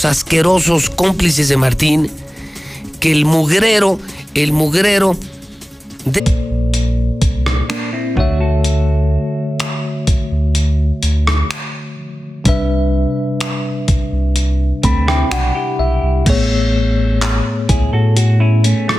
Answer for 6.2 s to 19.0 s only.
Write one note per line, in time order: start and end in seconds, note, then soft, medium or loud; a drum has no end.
6.20 8.12 A#2 medium
6.20 8.13 A#3 medium
6.20 8.13 A4 medium
6.20 8.14 C5 medium
6.20 8.15 D5 medium
6.26 6.36 A#1 soft
6.26 kick loud
6.26 closed hi-hat medium
6.50 7.11 A#1 medium
6.74 closed hi-hat medium
7.22 7.62 C2 medium
7.22 kick medium
7.22 closed hi-hat medium
7.46 cross-stick medium
7.69 7.92 A#3 medium
7.69 7.92 D4 medium
7.69 finger snap loud
7.69 closed hi-hat medium
7.93 8.16 C4 medium
7.93 8.16 E4 medium
8.16 9.18 D2 loud
8.16 11.93 D3 medium
8.16 11.94 A3 medium
8.16 8.40 D4 medium
8.16 8.39 F#4 medium
8.16 11.94 F#4 medium
8.16 11.95 C#5 medium
8.16 kick loud
8.20 11.96 E5 medium
8.41 9.80 F#4 medium
8.41 9.79 A4 medium
8.64 closed hi-hat medium
9.60 finger snap loud
9.60 closed hi-hat medium
10.07 10.17 D2 soft
10.07 kick medium
10.07 closed hi-hat medium
10.31 10.92 D2 medium
10.55 closed hi-hat medium
11.03 11.43 D2 medium
11.03 closed hi-hat medium
11.27 cross-stick loud
11.51 finger snap loud
11.51 closed hi-hat medium
12.44 13.06 C2 loud
12.44 16.22 C3 medium
12.44 16.22 G3 medium
12.44 16.23 D4 medium
12.44 16.24 B4 medium
12.44 kick loud
12.44 closed hi-hat medium
12.49 15.78 E5 medium
13.40 finger snap loud
13.40 closed hi-hat medium
13.88 13.98 C2 soft
13.88 kick loud
13.88 closed hi-hat medium
14.12 14.73 C2 loud
14.36 closed hi-hat medium
14.83 15.24 D2 medium
14.83 15.06 A3 medium
14.83 15.06 C4 medium
14.83 15.06 B5 medium
14.83 kick medium
14.83 closed hi-hat medium
15.07 15.30 C4 medium
15.07 15.30 E4 medium
15.07 15.30 G5 medium
15.07 cross-stick loud
15.31 15.51 B1 loud
15.31 15.54 D4 medium
15.31 15.54 F#4 medium
15.31 15.76 F#5 medium
15.31 finger snap loud
15.31 closed hi-hat medium
15.55 16.23 E4 medium
15.55 16.23 G4 medium
15.79 15.99 B1 medium
15.79 16.23 E5 medium
16.03 16.23 C2 medium
16.25 17.42 A1 loud
16.25 18.98 A2 medium
16.25 18.98 A3 medium
16.25 18.98 B3 medium
16.25 18.98 G#4 medium
16.25 kick loud
16.25 closed hi-hat medium
16.25 crash loud
16.30 18.98 C#5 medium
17.21 clap loud
17.21 closed hi-hat medium
17.69 17.89 C#2 medium
17.69 17.92 E4 medium
17.69 17.92 G#4 medium
17.69 kick loud
17.69 closed hi-hat medium
17.93 18.73 A2 loud
17.93 18.15 F#4 medium
17.93 18.16 A4 medium
18.17 18.39 F#4 medium
18.17 closed hi-hat medium
18.40 18.63 C#4 medium
18.40 18.63 E4 medium
18.64 18.87 A3 medium
18.64 18.87 C#4 medium
18.64 closed hi-hat medium
18.88 18.98 F#3 medium
18.88 18.98 A3 medium
18.88 cross-stick loud